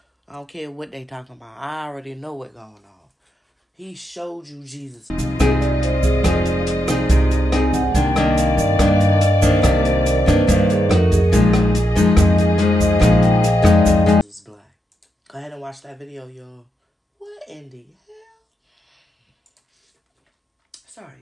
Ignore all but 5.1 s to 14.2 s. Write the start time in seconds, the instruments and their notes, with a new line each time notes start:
Already playing: nylon-string guitar F3 C4 D#4 G#4, string section G#3 F4 D#5
5.18 upright bass C2, closed hi-hat, shaker
5.40 upright bass C2, nylon-string guitar C3 C4 D#4 G#4, kick, cross-stick, closed hi-hat, shaker
5.60 vibraphone D5, closed hi-hat, shaker
5.83 vibraphone C5, closed hi-hat
6.03 vibraphone G#4, kick, closed hi-hat, shaker
6.24 upright bass F1, nylon-string guitar F3 C4 D#4 G#4, kick, cross-stick, closed hi-hat, shaker
6.45 closed hi-hat, shaker
6.67 closed hi-hat
6.88 upright bass C2, nylon-string guitar C4 D#4 G#4, cross-stick, closed hi-hat, shaker
7.09 upright bass C2, nylon-string guitar C3, kick, closed hi-hat, shaker
7.31 closed hi-hat, shaker
7.52 nylon-string guitar C4 D#4 G#4, vibraphone G#5, cross-stick, closed hi-hat
7.73 vibraphone F#5, kick, closed hi-hat, shaker
7.94 upright bass C2, nylon-string guitar C3 D#3 A#3 D4, string section A#3 D5, vibraphone G5, kick, closed hi-hat, shaker
8.16 nylon-string guitar D#3 A#3 D4, vibraphone D#5, cross-stick, closed hi-hat, shaker
8.38 vibraphone F5, closed hi-hat, shaker
8.57 upright bass G2, vibraphone D5, closed hi-hat, shaker
8.79 upright bass G2, nylon-string guitar G2 D#3 A#3 D4, vibraphone D#5, kick, cross-stick, closed hi-hat, shaker
8.95 vibraphone F5
9.00 closed hi-hat, shaker
9.09 vibraphone D#5
9.21 vibraphone D5, closed hi-hat, shaker
9.42 nylon-string guitar D#3 A#3 D4, vibraphone C5, kick, closed hi-hat, shaker
9.62 upright bass C2, nylon-string guitar C3 D#3 A#3 D4, kick, cross-stick, closed hi-hat, shaker
9.67 vibraphone A#4
9.85 vibraphone C5, closed hi-hat, shaker
10.06 vibraphone D5, closed hi-hat, shaker
10.26 upright bass G2, nylon-string guitar D#3 A#3 D4, vibraphone B4, kick, cross-stick, closed hi-hat, shaker
10.47 nylon-string guitar G2 D#3 A#3 D4, upright bass G2, vibraphone C5, kick, closed hi-hat, shaker
10.70 vibraphone G#4, closed hi-hat, shaker
10.89 upright bass F2, string section A3 F#4 D#5, nylon-string guitar A3 D#4 F#4, vibraphone A#4, cross-stick, closed hi-hat
11.12 vibraphone G#4, kick, closed hi-hat, shaker
11.32 upright bass A#1, nylon-string guitar A#2 F3 G#3 D#4, string section A#3 G#4, kick, closed hi-hat, shaker
11.53 cross-stick, closed hi-hat, shaker
11.75 closed hi-hat, shaker
11.95 upright bass F2, nylon-string guitar F3 G#3 D#4, closed hi-hat, shaker
12.17 upright bass F2, nylon-string guitar F2, vibraphone D#5, kick, cross-stick, closed hi-hat, shaker
12.38 vibraphone G#4, closed hi-hat, shaker
12.58 nylon-string guitar F3 G#3 D#4, vibraphone C5, closed hi-hat
12.80 vibraphone D#5, kick, closed hi-hat, shaker
12.99 upright bass A#1, nylon-string guitar A#2 F3 G#3 D#4, vibraphone F5, kick, cross-stick, closed hi-hat, shaker
13.22 vibraphone G5, closed hi-hat, shaker
13.44 vibraphone F5, closed hi-hat, shaker
13.59 nylon-string guitar F3 G#3, vibraphone D#5
13.63 upright bass F2, nylon-string guitar D#4, cross-stick, closed hi-hat, shaker
13.74 vibraphone D5
13.86 nylon-string guitar F2, upright bass F2, vibraphone D#5, kick, closed hi-hat, shaker
14.06 nylon-string guitar F3 G#3 D#4, vibraphone G#5, closed hi-hat, shaker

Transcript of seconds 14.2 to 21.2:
was black. Go ahead and watch that video, y'all. What in the Sorry,